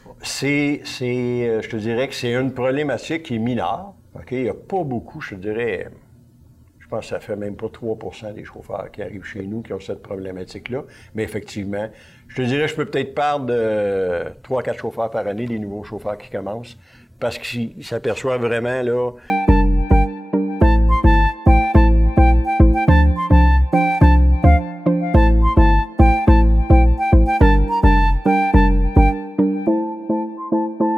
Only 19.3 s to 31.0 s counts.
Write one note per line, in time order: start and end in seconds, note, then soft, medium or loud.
19.30 19.45 G5 loud
19.48 19.81 F1 loud
19.48 19.87 G3 medium
19.48 19.87 D4 medium
19.48 19.87 A#4 loud
19.48 19.61 A5 medium
19.90 20.02 G1 medium
19.90 20.30 G3 medium
19.90 20.30 D4 medium
19.90 20.30 A#4 medium
19.90 20.03 G5 medium
20.33 20.59 G3 medium
20.33 20.59 D4 medium
20.33 20.59 A#4 medium
20.61 20.94 A1 loud
20.61 21.00 A3 loud
20.61 21.00 E4 medium
20.61 21.01 C5 loud
20.61 20.74 A5 medium
20.90 21.02 C6 medium
21.03 21.26 G1 medium
21.03 21.19 A3 medium
21.03 21.19 E4 medium
21.03 21.19 C5 medium
21.03 21.29 A5 medium
21.46 21.57 A1 medium
21.46 21.62 A3 medium
21.46 21.62 E4 medium
21.46 21.62 C5 medium
21.46 21.72 G5 medium
21.74 22.07 A1 loud
21.74 22.13 A3 medium
21.74 22.14 E4 medium
21.74 22.14 C5 loud
21.74 21.87 A5 medium
22.17 22.39 A#1 medium
22.17 22.56 A3 medium
22.17 22.56 E4 medium
22.17 22.56 C5 medium
22.17 22.30 G5 medium
22.45 22.58 G5 medium
22.59 22.70 A1 loud
22.59 22.85 A3 medium
22.59 22.86 E4 medium
22.59 22.86 C5 medium
22.74 22.87 G5 medium
22.88 23.09 D2 loud
22.88 23.27 F3 loud
22.88 23.27 D4 medium
22.88 23.27 C5 loud
22.88 23.01 A5 loud
23.16 23.29 C6 medium
23.30 23.63 C2 medium
23.30 23.46 F3 medium
23.30 23.46 D4 medium
23.30 23.46 C5 medium
23.30 23.56 A5 medium
23.73 23.88 F3 medium
23.73 23.88 D4 medium
23.73 23.88 C5 medium
23.73 23.98 G5 loud
24.01 24.34 C2 loud
24.01 24.40 F3 medium
24.01 24.40 D4 medium
24.01 24.40 C5 loud
24.01 24.14 A5 medium
24.43 24.54 D2 medium
24.43 24.82 F3 medium
24.43 24.83 D4 medium
24.43 24.83 C5 medium
24.43 24.56 F5 medium
24.86 25.12 F3 medium
24.86 25.12 D4 medium
24.86 25.12 C5 medium
25.14 25.47 A1 loud
25.14 25.53 A3 loud
25.14 25.53 E4 medium
25.14 25.53 C5 loud
25.14 25.27 A5 medium
25.43 25.55 C6 medium
25.56 25.78 G1 loud
25.56 25.72 A3 medium
25.56 25.72 E4 medium
25.56 25.72 C5 medium
25.56 25.82 A5 medium
25.99 26.10 A1 loud
25.99 26.14 A3 medium
25.99 26.14 E4 medium
25.99 26.15 C5 medium
25.99 26.25 G5 loud
26.27 26.60 A1 loud
26.27 26.66 A3 medium
26.27 26.66 E4 medium
26.27 26.67 C5 loud
26.27 26.40 A5 medium
26.70 26.92 A#1 loud
26.70 27.09 A3 medium
26.70 27.09 E4 medium
26.70 27.09 C5 medium
26.70 26.83 G5 medium
26.99 27.11 G5 medium
27.12 27.23 A1 medium
27.12 27.38 A3 medium
27.12 27.38 E4 medium
27.12 27.39 C5 medium
27.27 27.39 G5 medium
27.40 27.62 G1 loud
27.40 27.80 G3 loud
27.40 27.80 D4 medium
27.40 27.80 A#4 loud
27.40 27.53 A5 loud
27.69 27.82 A#5 medium
27.83 28.16 F1 medium
27.83 27.98 G3 medium
27.83 27.99 D4 medium
27.83 27.99 A#4 medium
27.83 28.09 A5 medium
28.25 28.41 G3 medium
28.25 28.41 D4 medium
28.25 28.41 A#4 medium
28.25 28.51 G5 medium
28.53 28.86 F1 medium
28.53 28.93 G3 medium
28.53 28.93 D4 medium
28.53 28.93 A#4 loud
28.53 28.67 A5 medium
28.96 29.07 G1 medium
28.96 29.35 G3 medium
28.96 29.35 D4 medium
28.96 29.36 A#4 medium
28.96 29.09 G5 medium
29.38 29.65 G3 medium
29.38 29.65 D4 medium
29.38 29.65 A#4 medium
29.67 30.06 A3 loud
29.67 30.06 E4 medium
29.67 30.06 C5 loud
29.67 29.93 A5 medium
30.09 30.25 A3 medium
30.09 30.25 E4 medium
30.09 30.25 C5 medium
30.09 30.22 A5 medium
30.38 30.51 C6 medium
30.52 30.67 A3 medium
30.52 30.67 E4 medium
30.52 30.67 C5 medium
30.52 30.65 A5 medium
30.80 30.98 A3 medium
30.80 30.98 E4 medium
30.80 30.98 C5 loud
30.80 30.98 A5 loud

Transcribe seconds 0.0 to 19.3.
C'est, c'est, euh, je te dirais que c'est une problématique qui est mineure. Il n'y a pas beaucoup, je te dirais, je pense que ça fait même pas 3% des chauffeurs qui arrivent chez nous qui ont cette problématique-là. Mais effectivement, je te dirais, je peux peut-être perdre de 3 4 chauffeurs par année, des nouveaux chauffeurs qui commencent, parce qu'ils s'aperçoivent vraiment là